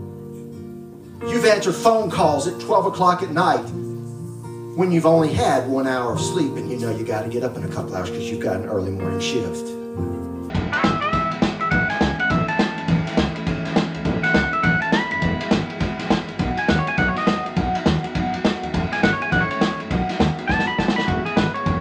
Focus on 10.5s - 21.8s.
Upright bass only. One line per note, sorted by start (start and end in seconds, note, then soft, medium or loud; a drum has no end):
10.55 10.66 E1 medium
10.85 10.96 G#1 medium
11.02 muted upright bass stroke medium
11.32 11.38 A1 medium
11.42 11.53 G#1 medium
11.61 11.67 G#1 medium
11.72 11.83 A1 loud
11.90 muted upright bass stroke medium
12.01 12.12 C#2 loud
12.30 12.41 A1 loud
12.49 muted upright bass stroke medium
12.59 12.70 C#2 medium
12.78 12.85 F#1 medium
12.88 12.99 A1 loud
13.07 muted upright bass stroke medium
13.17 13.28 C#2 medium
13.65 13.72 C#2 loud
13.76 13.87 C#2 medium
13.94 14.01 C#2 medium
14.05 14.16 A1 loud
14.24 muted upright bass stroke medium
14.35 14.46 C#2 medium
14.53 muted upright bass stroke medium
14.63 14.75 A1 loud
14.82 muted upright bass stroke medium
14.93 15.04 C#2 medium
15.11 15.18 F#1 medium
15.22 15.33 E1 medium
15.41 muted upright bass stroke medium
15.52 15.63 G#1 medium
15.70 muted upright bass stroke medium
15.81 15.92 G#1 medium
16.00 16.06 A1 medium
16.10 16.21 G#1 medium
16.29 16.35 G#1 medium
16.39 16.51 B1 medium
16.70 16.81 D#2 loud
16.88 muted upright bass stroke medium
16.98 17.09 B1 loud
17.17 muted upright bass stroke medium
17.27 17.39 D#2 medium
17.46 17.52 A1 medium
17.57 17.68 B1 loud
17.75 muted upright bass stroke medium
17.86 17.97 D#2 medium
18.04 muted upright bass stroke medium
18.15 18.27 D#2 loud
18.33 18.40 E2 medium
18.44 18.55 D#2 loud
18.62 18.69 D#2 medium
18.74 18.85 E1 medium
18.91 muted upright bass stroke medium
19.03 19.14 G#1 medium
19.20 muted upright bass stroke medium
19.32 19.43 A1 loud
19.50 muted upright bass stroke medium
19.61 19.72 C#2 medium
19.80 19.86 F#1 medium
19.91 20.02 B1 medium
20.09 muted upright bass stroke medium
20.19 20.31 D#2 loud
20.38 muted upright bass stroke medium
20.49 20.61 D#2 loud
20.67 20.74 E2 medium
20.78 20.90 D#2 medium
20.97 21.04 D#2 medium
21.08 21.19 E1 medium
21.26 muted upright bass stroke medium
21.36 21.48 G#1 loud
21.55 muted upright bass stroke medium
21.66 21.77 E1 loud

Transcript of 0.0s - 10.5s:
You've answered phone calls at 12 o'clock at night when you've only had one hour of sleep and you know you got to get up in a couple hours because you've got an early morning shift.